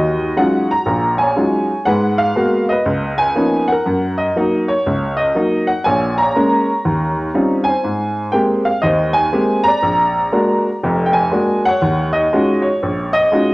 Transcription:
0.00 0.30 D#2 medium
0.00 0.83 F#4 soft
0.00 0.38 D#5 medium
0.37 0.71 F#3 medium
0.37 0.71 G#3 soft
0.37 0.71 C#4 soft
0.37 0.71 D#4 soft
0.37 0.71 F4 medium
0.37 0.71 F#5 medium
0.71 1.21 A#5 medium
0.86 1.29 A#1 medium
0.86 1.29 A#2 medium
1.18 1.82 C#5 medium
1.18 1.87 G#5 medium
1.36 1.71 F#3 soft
1.36 1.71 G#3 soft
1.36 1.71 C#4 soft
1.36 1.71 D#4 soft
1.36 1.71 F4 medium
1.85 2.29 G#2 medium
1.85 2.29 G#3 medium
1.85 2.71 B4 medium
1.85 2.19 F#5 medium
2.18 2.69 F5 medium
2.36 2.70 G#3 soft
2.36 2.70 A#3 soft
2.36 2.70 B3 medium
2.36 2.71 F#4 medium
2.69 3.66 B4 medium
2.69 3.15 D#5 medium
2.86 3.28 C#2 medium
3.18 3.69 G#5 medium
3.35 3.70 F3 medium
3.35 3.70 A#3 soft
3.35 3.70 B3 soft
3.35 3.70 C#4 soft
3.35 3.70 D#4 medium
3.67 4.19 F#5 medium
3.72 4.66 A#4 medium
3.86 4.28 F#2 medium
4.18 4.69 D#5 medium
4.36 4.70 F#3 medium
4.36 4.70 A#3 soft
4.36 4.71 D#4 medium
4.68 5.19 C#5 medium
4.86 5.29 C#2 medium
5.17 5.68 D#5 medium
5.35 5.69 F#3 soft
5.35 5.70 A#3 soft
5.35 5.70 D#4 medium
5.67 5.84 F#5 medium
5.84 6.28 A#1 medium
5.84 6.28 A#2 medium
5.84 6.18 G#5 medium
5.89 6.21 C#5 medium
6.18 7.72 A#5 medium
6.22 7.65 C#5 medium
6.36 6.70 G#3 medium
6.36 6.70 A#3 soft
6.36 6.70 C#4 medium
6.85 7.28 D#2 medium
7.34 7.69 G3 soft
7.34 7.69 C4 soft
7.34 7.69 C#4 soft
7.34 7.69 D#4 soft
7.34 7.69 F4 medium
7.64 8.28 G#5 medium
7.68 8.63 C5 medium
7.84 8.27 G#2 medium
8.32 8.68 G#3 medium
8.32 8.68 A#3 soft
8.32 8.68 C4 soft
8.32 8.69 G4 medium
8.32 8.39 G5 medium
8.65 8.83 F5 medium
8.82 9.26 D#2 medium
8.82 9.17 D#5 medium
8.86 9.80 C5 medium
9.13 9.66 G#5 medium
9.33 9.68 G#3 medium
9.33 9.68 A#3 soft
9.33 9.68 C4 soft
9.33 9.68 G4 medium
9.64 11.01 A#5 loud
9.68 11.03 D5 medium
9.83 10.26 A#1 medium
10.32 10.67 G#3 medium
10.32 10.67 A#3 medium
10.32 10.67 D4 soft
10.32 10.68 F#4 medium
10.83 11.26 F1 medium
10.83 11.26 F2 medium
11.06 11.15 G5 medium
11.13 11.66 G#5 medium
11.31 11.67 G#3 medium
11.31 11.67 A#3 soft
11.31 11.67 D4 soft
11.31 11.67 F#4 medium
11.65 12.61 C#5 medium
11.65 12.11 F#5 medium
11.82 12.25 D#2 medium
12.13 12.65 D#5 medium
12.33 12.67 G#3 medium
12.33 12.67 C#4 soft
12.33 12.67 D#4 soft
12.33 12.67 F4 soft
12.33 12.67 F#4 medium
12.62 13.15 C#5 medium
12.83 13.25 A#1 medium
13.13 13.54 D#5 medium
13.32 13.54 G#3 medium
13.32 13.54 C#4 soft
13.32 13.54 D#4 soft
13.32 13.54 F4 soft
13.32 13.54 F#4 medium

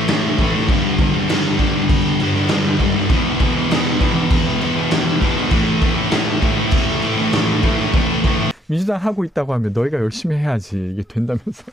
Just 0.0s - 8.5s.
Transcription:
0.08 0.39 A2 medium
0.08 0.40 E3 loud
0.08 0.41 A3 medium
0.08 snare loud
0.08 crash medium
0.38 0.67 A2 medium
0.38 0.56 E3 medium
0.38 kick medium
0.38 crash medium
0.43 0.54 A3 medium
0.55 0.69 E3 medium
0.55 0.67 A3 medium
0.55 snare soft
0.69 0.99 G2 medium
0.69 1.00 D3 loud
0.69 1.02 G3 loud
0.69 kick loud
0.69 crash medium
0.99 1.28 G2 medium
0.99 1.16 D3 medium
0.99 kick loud
0.99 crash medium
1.03 1.13 G3 medium
1.15 1.30 D3 medium
1.15 1.31 G3 medium
1.29 1.58 G2 medium
1.29 1.60 D3 loud
1.29 1.61 G3 loud
1.29 snare loud
1.29 crash loud
1.59 2.04 G2 medium
1.59 1.76 D3 medium
1.59 1.73 G3 medium
1.59 kick medium
1.59 crash medium
1.74 2.20 D3 medium
1.74 2.22 G3 medium
1.89 kick loud
1.89 crash medium
2.20 2.50 G2 medium
2.20 2.37 D3 medium
2.20 2.35 G3 medium
2.20 crash medium
2.35 2.52 D3 medium
2.35 2.53 G3 medium
2.35 snare soft
2.49 2.78 G2 medium
2.49 snare loud
2.49 crash loud
2.53 2.80 D3 medium
2.53 2.81 G3 loud
2.79 3.08 G2 medium
2.79 2.98 D3 medium
2.79 2.95 G3 loud
2.79 kick medium
2.79 crash medium
2.96 3.10 D3 medium
2.96 3.09 G3 medium
2.96 snare soft
3.10 3.39 E2 medium
3.10 3.41 B2 loud
3.10 3.42 E3 loud
3.10 kick loud
3.10 crash medium
3.40 3.68 E2 medium
3.40 3.57 B2 medium
3.40 3.55 E3 medium
3.40 kick loud
3.40 crash medium
3.55 3.70 B2 medium
3.55 3.72 E3 medium
3.69 3.99 E2 loud
3.69 4.00 B2 loud
3.69 4.02 E3 medium
3.69 snare loud
3.69 crash medium
4.00 4.46 E2 medium
4.00 4.16 B2 medium
4.00 4.13 E3 medium
4.00 kick loud
4.00 crash medium
4.14 4.62 B2 medium
4.14 4.64 E3 medium
4.31 kick loud
4.31 crash loud
4.61 4.90 E2 medium
4.61 4.78 B2 medium
4.61 4.76 E3 medium
4.61 crash medium
4.76 4.92 B2 medium
4.76 4.94 E3 medium
4.91 5.20 E2 loud
4.91 5.22 B2 medium
4.91 5.24 E3 medium
4.91 snare loud
4.91 crash loud
5.21 5.50 E2 medium
5.21 5.38 B2 medium
5.21 5.36 E3 medium
5.21 kick medium
5.21 crash medium
5.36 5.50 B2 medium
5.36 5.51 E3 medium
5.36 snare soft
5.50 5.82 A2 medium
5.50 5.83 E3 medium
5.50 5.84 A3 medium
5.50 kick loud
5.50 crash medium
5.82 6.11 A2 medium
5.82 5.98 E3 medium
5.82 5.95 A3 medium
5.82 kick loud
5.82 crash medium
5.95 6.12 E3 medium
5.95 6.13 A3 medium
6.11 6.42 A2 loud
6.11 6.43 E3 loud
6.11 6.44 A3 loud
6.11 snare loud
6.11 crash medium
6.42 6.88 A2 medium
6.42 6.59 E3 medium
6.42 6.56 A3 medium
6.42 kick medium
6.42 crash medium
6.58 7.02 E3 medium
6.58 7.04 A3 medium
6.71 kick loud
6.71 crash medium
7.02 7.32 A2 medium
7.02 7.19 E3 medium
7.02 7.16 A3 medium
7.02 crash medium
7.17 7.34 E3 medium
7.17 7.35 A3 medium
7.17 snare soft
7.33 7.62 A2 medium
7.33 7.63 E3 medium
7.33 7.65 A3 loud
7.33 snare loud
7.33 crash medium
7.63 7.92 A2 medium
7.63 7.80 E3 medium
7.63 7.77 A3 loud
7.63 kick medium
7.63 crash medium
7.79 7.94 E3 medium
7.79 7.95 A3 medium
7.79 snare soft
7.93 8.24 A2 medium
7.93 8.25 E3 loud
7.93 8.26 A3 loud
7.93 kick loud
7.93 crash medium
8.24 8.51 A2 medium
8.24 8.42 E3 medium
8.24 8.39 A3 medium
8.24 kick medium
8.24 crash medium
8.40 8.51 E3 medium
8.40 8.51 A3 medium

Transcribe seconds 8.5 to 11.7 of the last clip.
민주당 하고 있다고 하면 너희가 열심히 해야지 이게 된다면서.